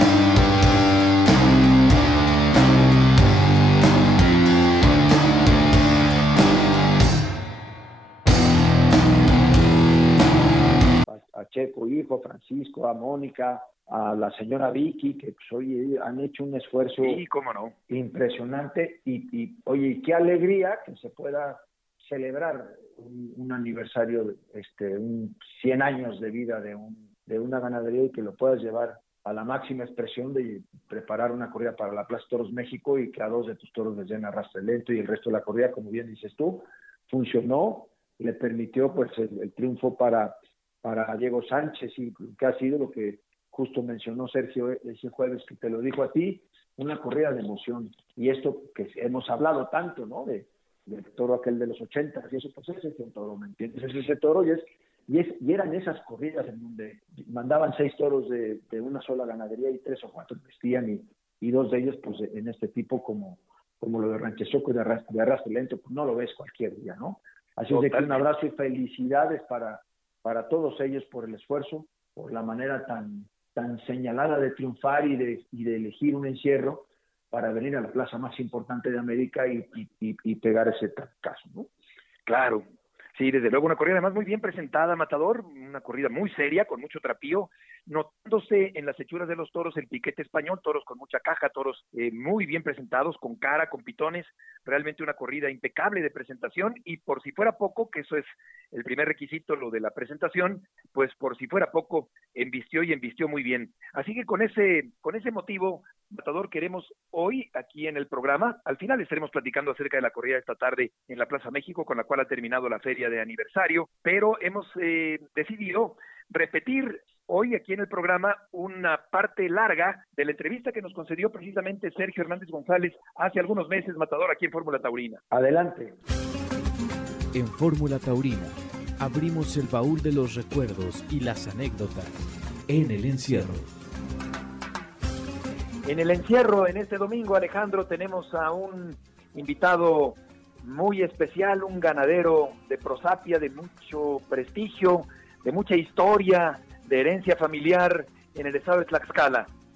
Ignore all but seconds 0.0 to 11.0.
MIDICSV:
0, 0, Header, 1, 4, 480
1, 0, Start_track
1, 0, Tempo, 636267
1, 480, Time_signature, 4, 2, 24, 8
1, 8329, End_track
2, 0, Start_track
2, 0, Title_t, "Distorted electric guitar"
2, 0, Program_c, 0, 30
2, 0, Note_on_c, 0, 55, 92
2, 0, Note_on_c, 0, 62, 106
2, 0, Note_on_c, 0, 67, 115
2, 271, Note_off_c, 0, 55, 0
2, 272, Note_off_c, 0, 62, 0
2, 274, Note_off_c, 0, 67, 0
2, 279, Note_on_c, 0, 55, 95
2, 282, Note_on_c, 0, 62, 103
2, 286, Note_on_c, 0, 67, 99
2, 950, Note_off_c, 0, 55, 0
2, 951, Note_on_c, 0, 48, 92
2, 955, Note_off_c, 0, 62, 0
2, 956, Note_off_c, 0, 67, 0
2, 959, Note_on_c, 0, 55, 92
2, 960, Note_on_c, 0, 60, 104
2, 1430, Note_off_c, 0, 48, 0
2, 1433, Note_off_c, 0, 55, 0
2, 1434, Note_off_c, 0, 60, 0
2, 1435, Note_on_c, 0, 50, 102
2, 1436, Note_on_c, 0, 57, 97
2, 1440, Note_on_c, 0, 62, 107
2, 1911, Note_off_c, 0, 50, 0
2, 1913, Note_off_c, 0, 57, 0
2, 1914, Note_on_c, 0, 48, 96
2, 1915, Note_off_c, 0, 62, 0
2, 1920, Note_on_c, 0, 55, 103
2, 1926, Note_on_c, 0, 60, 120
2, 2392, Note_off_c, 0, 48, 0
2, 2395, Note_off_c, 0, 55, 0
2, 2398, Note_off_c, 0, 60, 0
2, 2401, Note_on_c, 0, 43, 95
2, 2405, Note_on_c, 0, 50, 107
2, 2406, Note_on_c, 0, 55, 115
2, 3155, Note_off_c, 0, 43, 0
2, 3157, Note_off_c, 0, 50, 0
2, 3158, Note_off_c, 0, 55, 0
2, 3164, Note_on_c, 0, 53, 95
2, 3170, Note_on_c, 0, 60, 98
2, 3173, Note_on_c, 0, 65, 108
2, 3636, Note_off_c, 0, 53, 0
2, 3639, Note_off_c, 0, 60, 0
2, 3640, Note_off_c, 0, 65, 0
2, 3644, Note_on_c, 0, 50, 92
2, 3649, Note_on_c, 0, 57, 88
2, 3657, Note_on_c, 0, 62, 102
2, 4109, Note_off_c, 0, 50, 0
2, 4115, Note_off_c, 0, 57, 0
2, 4116, Note_off_c, 0, 62, 0
2, 4118, Note_on_c, 0, 50, 94
2, 4124, Note_on_c, 0, 57, 103
2, 4125, Note_on_c, 0, 62, 118
2, 4790, Note_off_c, 0, 50, 0
2, 4796, Note_off_c, 0, 57, 0
2, 4797, Note_off_c, 0, 62, 0
2, 4799, Note_on_c, 0, 50, 108
2, 4801, Note_on_c, 0, 43, 99
2, 4806, Note_on_c, 0, 55, 103
2, 5275, Note_off_c, 0, 50, 0
2, 5276, Note_off_c, 0, 43, 0
2, 5278, Note_off_c, 0, 55, 0
2, 6235, Note_on_c, 0, 40, 90
2, 6245, Note_on_c, 0, 47, 106
2, 6257, Note_on_c, 0, 52, 96
2, 6988, Note_off_c, 0, 47, 0
2, 7004, Note_off_c, 0, 52, 0
2, 7007, Note_on_c, 0, 52, 85
2, 7016, Note_on_c, 0, 47, 77
2, 7025, Note_off_c, 0, 40, 0
2, 7028, Note_on_c, 0, 40, 72
2, 7665, Note_off_c, 0, 40, 0
2, 7671, Note_off_c, 0, 52, 0
2, 7674, Note_on_c, 0, 40, 80
2, 7676, Note_off_c, 0, 47, 0
2, 7687, Note_on_c, 0, 47, 78
2, 7695, Note_on_c, 0, 52, 97
2, 8146, Note_off_c, 0, 40, 0
2, 8153, Note_off_c, 0, 47, 0
2, 8156, Note_off_c, 0, 52, 0
2, 8160, Note_on_c, 0, 40, 99
2, 8168, Note_on_c, 0, 47, 100
2, 8179, Note_on_c, 0, 52, 98
2, 8329, Note_off_c, 0, 40, 0
2, 8329, Note_off_c, 0, 47, 0
2, 8329, Note_off_c, 0, 52, 0
2, 8329, End_track
3, 0, Start_track
3, 0, Title_t, "Fingered electric bass"
3, 0, Program_c, 1, 33
3, 0, Note_on_c, 1, 43, 96
3, 248, Note_off_c, 1, 43, 0
3, 274, Note_on_c, 1, 43, 100
3, 927, Note_off_c, 1, 43, 0
3, 959, Note_on_c, 1, 36, 95
3, 1410, Note_off_c, 1, 36, 0
3, 1433, Note_on_c, 1, 38, 100
3, 1887, Note_off_c, 1, 38, 0
3, 1923, Note_on_c, 1, 36, 99
3, 2372, Note_off_c, 1, 36, 0
3, 2395, Note_on_c, 1, 31, 110
3, 3130, Note_off_c, 1, 31, 0
3, 3160, Note_on_c, 1, 41, 102
3, 3612, Note_off_c, 1, 41, 0
3, 3642, Note_on_c, 1, 38, 100
3, 4093, Note_off_c, 1, 38, 0
3, 4123, Note_on_c, 1, 38, 98
3, 4772, Note_off_c, 1, 38, 0
3, 4799, Note_on_c, 1, 31, 95
3, 5250, Note_off_c, 1, 31, 0
3, 6239, Note_on_c, 1, 28, 111
3, 6671, Note_off_c, 1, 28, 0
3, 6720, Note_on_c, 1, 35, 91
3, 6973, Note_off_c, 1, 35, 0
3, 6999, Note_on_c, 1, 36, 95
3, 7179, Note_off_c, 1, 36, 0
3, 7196, Note_on_c, 1, 40, 97
3, 7629, Note_off_c, 1, 40, 0
3, 7680, Note_on_c, 1, 38, 103
3, 8111, Note_off_c, 1, 38, 0
3, 8155, Note_on_c, 1, 28, 109
3, 8329, Note_off_c, 1, 28, 0
3, 8329, End_track
4, 0, Start_track
4, 0, Title_t, "Drums"
4, 10, Note_on_c, 9, 38, 124
4, 85, Note_off_c, 9, 38, 0
4, 273, Note_on_c, 9, 49, 76
4, 275, Note_on_c, 9, 36, 113
4, 349, Note_off_c, 9, 49, 0
4, 351, Note_off_c, 9, 36, 0
4, 472, Note_on_c, 9, 36, 107
4, 472, Note_on_c, 9, 49, 96
4, 548, Note_off_c, 9, 36, 0
4, 548, Note_off_c, 9, 49, 0
4, 754, Note_on_c, 9, 49, 65
4, 829, Note_off_c, 9, 49, 0
4, 949, Note_on_c, 9, 49, 92
4, 965, Note_on_c, 9, 38, 124
4, 1024, Note_off_c, 9, 49, 0
4, 1041, Note_off_c, 9, 38, 0
4, 1108, Note_on_c, 9, 38, 34
4, 1184, Note_off_c, 9, 38, 0
4, 1233, Note_on_c, 9, 49, 65
4, 1309, Note_off_c, 9, 49, 0
4, 1433, Note_on_c, 9, 49, 83
4, 1434, Note_on_c, 9, 36, 109
4, 1509, Note_off_c, 9, 49, 0
4, 1510, Note_off_c, 9, 36, 0
4, 1714, Note_on_c, 9, 49, 63
4, 1790, Note_off_c, 9, 49, 0
4, 1916, Note_on_c, 9, 49, 86
4, 1933, Note_on_c, 9, 38, 115
4, 1992, Note_off_c, 9, 49, 0
4, 2008, Note_off_c, 9, 38, 0
4, 2202, Note_on_c, 9, 49, 64
4, 2277, Note_off_c, 9, 49, 0
4, 2397, Note_on_c, 9, 36, 121
4, 2398, Note_on_c, 9, 49, 84
4, 2472, Note_off_c, 9, 36, 0
4, 2474, Note_off_c, 9, 49, 0
4, 2681, Note_on_c, 9, 49, 60
4, 2756, Note_off_c, 9, 49, 0
4, 2877, Note_on_c, 9, 49, 89
4, 2894, Note_on_c, 9, 38, 122
4, 2953, Note_off_c, 9, 49, 0
4, 2969, Note_off_c, 9, 38, 0
4, 3041, Note_on_c, 9, 38, 34
4, 3117, Note_off_c, 9, 38, 0
4, 3162, Note_on_c, 9, 36, 109
4, 3166, Note_on_c, 9, 49, 62
4, 3237, Note_off_c, 9, 36, 0
4, 3242, Note_off_c, 9, 49, 0
4, 3362, Note_on_c, 9, 49, 81
4, 3438, Note_off_c, 9, 49, 0
4, 3642, Note_on_c, 9, 36, 119
4, 3645, Note_on_c, 9, 49, 70
4, 3718, Note_off_c, 9, 36, 0
4, 3721, Note_off_c, 9, 49, 0
4, 3841, Note_on_c, 9, 49, 90
4, 3857, Note_on_c, 9, 38, 122
4, 3916, Note_off_c, 9, 49, 0
4, 3933, Note_off_c, 9, 38, 0
4, 4124, Note_on_c, 9, 36, 114
4, 4125, Note_on_c, 9, 49, 69
4, 4199, Note_off_c, 9, 36, 0
4, 4201, Note_off_c, 9, 49, 0
4, 4322, Note_on_c, 9, 36, 115
4, 4327, Note_on_c, 9, 49, 98
4, 4398, Note_off_c, 9, 36, 0
4, 4402, Note_off_c, 9, 49, 0
4, 4604, Note_on_c, 9, 49, 65
4, 4679, Note_off_c, 9, 49, 0
4, 4801, Note_on_c, 9, 49, 93
4, 4818, Note_on_c, 9, 38, 125
4, 4877, Note_off_c, 9, 49, 0
4, 4893, Note_off_c, 9, 38, 0
4, 4961, Note_on_c, 9, 38, 31
4, 5036, Note_off_c, 9, 38, 0
4, 5083, Note_on_c, 9, 49, 68
4, 5159, Note_off_c, 9, 49, 0
4, 5280, Note_on_c, 9, 57, 104
4, 5281, Note_on_c, 9, 36, 120
4, 5356, Note_off_c, 9, 57, 0
4, 5357, Note_off_c, 9, 36, 0
4, 6239, Note_on_c, 9, 36, 120
4, 6241, Note_on_c, 9, 57, 126
4, 6315, Note_off_c, 9, 36, 0
4, 6317, Note_off_c, 9, 57, 0
4, 6718, Note_on_c, 9, 46, 66
4, 6734, Note_on_c, 9, 38, 125
4, 6793, Note_off_c, 9, 46, 0
4, 6810, Note_off_c, 9, 38, 0
4, 6999, Note_on_c, 9, 36, 92
4, 7075, Note_off_c, 9, 36, 0
4, 7198, Note_on_c, 9, 36, 115
4, 7199, Note_on_c, 9, 46, 61
4, 7273, Note_off_c, 9, 36, 0
4, 7275, Note_off_c, 9, 46, 0
4, 7676, Note_on_c, 9, 46, 70
4, 7693, Note_on_c, 9, 38, 120
4, 7751, Note_off_c, 9, 46, 0
4, 7768, Note_off_c, 9, 38, 0
4, 8157, Note_on_c, 9, 36, 121
4, 8157, Note_on_c, 9, 46, 71
4, 8232, Note_off_c, 9, 36, 0
4, 8233, Note_off_c, 9, 46, 0
4, 8329, End_track
0, 0, End_of_file